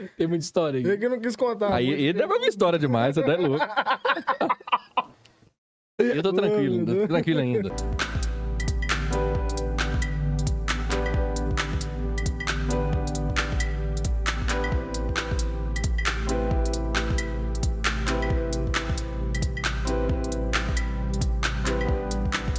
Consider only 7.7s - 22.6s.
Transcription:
Already playing: A1 D3 B3 D4 G4 B4
7.78 closed hi-hat
7.93 kick
8.00 clap
8.15 kick
8.23 closed hi-hat
8.60 closed hi-hat, claves
8.68 kick, closed hi-hat
8.82 claves
8.90 clap, closed hi-hat
9.10 B3 D4 G4, closed hi-hat
9.14 B4
9.31 B3 D4, kick
9.36 G4 B4
9.49 closed hi-hat
9.57 closed hi-hat
9.80 clap
9.94 kick
10.02 closed hi-hat, claves
10.39 closed hi-hat
10.47 kick, closed hi-hat
10.69 clap, closed hi-hat
10.89 B3 D4 G4 B4, clap, closed hi-hat
11.06 claves
11.10 B3 D4, kick
11.15 G4 B4
11.36 closed hi-hat
11.51 kick
11.58 clap
11.73 kick
11.81 closed hi-hat
12.18 closed hi-hat, claves
12.26 kick, closed hi-hat
12.40 claves
12.48 clap, closed hi-hat
12.68 B3 D4 G4, closed hi-hat
12.72 B4
12.89 B3 D4
12.93 G4 B4, kick
13.07 closed hi-hat
13.15 closed hi-hat
13.30 kick
13.37 clap
13.52 kick
13.60 closed hi-hat, claves
13.97 closed hi-hat
14.05 kick, closed hi-hat
14.27 clap, closed hi-hat
14.42 kick
14.48 B3 D4 G4, clap, closed hi-hat
14.52 B4
14.64 C4, claves
14.71 A1 C3 A3 E4 G4, kick
14.76 B4
14.94 closed hi-hat
15.09 kick
15.17 clap
15.31 kick
15.39 closed hi-hat
15.76 closed hi-hat, claves
15.84 kick, closed hi-hat
15.98 claves
16.06 clap, closed hi-hat
16.27 C4 E4 G4, closed hi-hat
16.31 B4
16.47 C4 E4, kick
16.53 G4 B4
16.65 closed hi-hat
16.73 closed hi-hat
16.96 clap
17.10 kick
17.18 closed hi-hat, claves
17.55 closed hi-hat
17.63 kick, closed hi-hat
17.85 clap, closed hi-hat
18.06 C4 E4 G4, clap, closed hi-hat
18.10 B4
18.22 claves
18.27 C4 E4, kick
18.31 G3 G4 B4
18.53 closed hi-hat
18.67 kick
18.75 clap
18.90 kick
18.98 closed hi-hat
19.35 closed hi-hat, claves
19.42 kick, closed hi-hat
19.57 claves
19.65 clap, closed hi-hat
19.85 C4 E4 G4, closed hi-hat
19.89 B4
20.05 C4 E4
20.09 G4, kick
20.13 B4
20.24 closed hi-hat
20.32 closed hi-hat
20.54 clap
20.69 kick
20.77 closed hi-hat, claves
21.14 closed hi-hat
21.21 kick, closed hi-hat
21.44 clap, closed hi-hat
21.64 C4 E4 G4, clap, closed hi-hat
21.68 B4
21.81 claves
21.85 A1 B3 D4, kick
21.89 D3 B3 G4 B4
22.11 closed hi-hat
22.25 kick
22.33 clap
22.48 kick

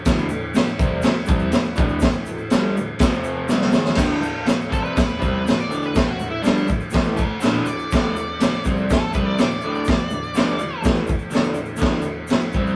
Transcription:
0.05 D2 A2 D3, kick, snare, crash, shaker
0.18 shaker
0.29 D2 A2, shaker
0.54 D2 A2, snare, crash, shaker
0.67 shaker
0.79 C3 G3 C4, kick, shaker
1.02 D2 A2, snare, crash, shaker
1.26 C3 G3 C4, kick, shaker
1.39 shaker
1.52 D2 A2, snare, crash, shaker
1.65 shaker
1.75 D2 A2 D3, kick, shaker
1.89 shaker
2.00 D2 A2, kick, snare, crash, shaker
2.13 shaker
2.26 D2 A2, shaker
2.38 shaker
2.50 G2 D3 G3, snare, crash, shaker
2.77 D2 A2, shaker
2.99 F2 C3 F3, kick, snare, crash, shaker
3.13 shaker
3.24 shaker
3.48 C3 G3 C4, snare, shaker
3.61 snare
3.71 G#2 D#3 G#3, snare, shaker
3.85 snare, shaker
3.95 D2 A2 D3, kick, snare, crash, shaker
4.21 D2 A2, shaker
4.46 D2 A2, snare, crash, shaker
4.61 shaker
4.69 C3 G3 C4 A4, kick, shaker
4.85 B4, shaker
4.96 D2 A2, kick, snare, crash, shaker
5.09 shaker
5.19 C3 G3 C4, kick, shaker
5.45 D2 A2, snare, crash, shaker
5.60 D5, shaker
5.68 D2 A2 D3, shaker
5.82 B4, shaker
5.94 D2 A2, kick, snare, crash, shaker
6.07 F#4
6.19 D2 A2, shaker
6.30 E4
6.42 G2 D3 G3 D4, snare, crash, shaker
6.57 shaker
6.66 D2 A2, kick, shaker
6.80 shaker
6.90 A2 E3 A3, crash, shaker
6.94 kick, snare
7.04 shaker
7.16 F#4 D5, muted overdriven electric guitar stroke, kick, shaker
7.41 D2 A2 D3 D5 F5, snare, crash, shaker
7.54 shaker
7.66 D2 A2 D5, shaker
7.79 shaker
7.91 D2 A2 D3, kick, snare, crash, shaker
8.15 D2 A2, shaker
8.40 D2 A2, snare, crash, shaker
8.53 shaker
8.64 C3 G3 C4, kick, shaker
8.77 shaker
8.90 D2 A2 A4, kick, snare, crash, shaker
9.13 C3 G3 C4 B4, kick, shaker
9.26 D5
9.38 D2 A2 D5, snare, crash, shaker
9.51 shaker
9.61 D2 A2 D3, shaker
9.75 shaker
9.85 D2 A2, kick, crash, shaker
9.89 snare
9.98 shaker
10.10 D2 A2, shaker
10.24 shaker
10.34 G2 D3 G3, snare, crash, shaker
10.48 shaker
10.59 D2 A2, shaker
10.82 A2 E3 A3, kick, snare, crash, shaker
10.95 shaker
11.07 muted overdriven electric guitar stroke, kick, shaker
11.19 shaker
11.30 D2 A2 D3, crash, shaker
11.35 snare
11.44 shaker
11.54 D2 A2, shaker
11.65 shaker
11.76 D2 A2 D3, shaker
11.82 kick, snare, crash
12.02 D2 A2, shaker
12.27 D2 A2, snare, crash, shaker
12.40 shaker
12.52 C3 G3 C4, kick, shaker
12.66 shaker

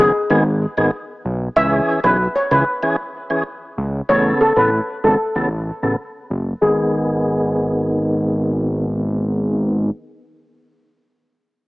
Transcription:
0.00 F#1 D#3 B3 G#4
0.30 G#1 D#3 B3 G#4
0.77 G#1 D#3 B3 G#4
1.25 B1
1.56 C#2 E3 C#4 G#4 E5
2.04 B1 E3 C#4 G#4 B4
2.36 C#5
2.51 C#2 E3 C#4 G#4 B4
2.83 E3 C#4 G#4
3.30 E3 C#4 G#4
3.78 C#2
4.09 A1 C#3 B3 A4 C#5
4.41 A4
4.56 A1 C#3 B3 A4 B4
5.04 G#1 C#3 B3 A4
5.35 A1 C#3 B3 A4
5.83 A1 C#3 B3 A4
6.30 F#1
6.61 G#1 D#3 B3 G#4

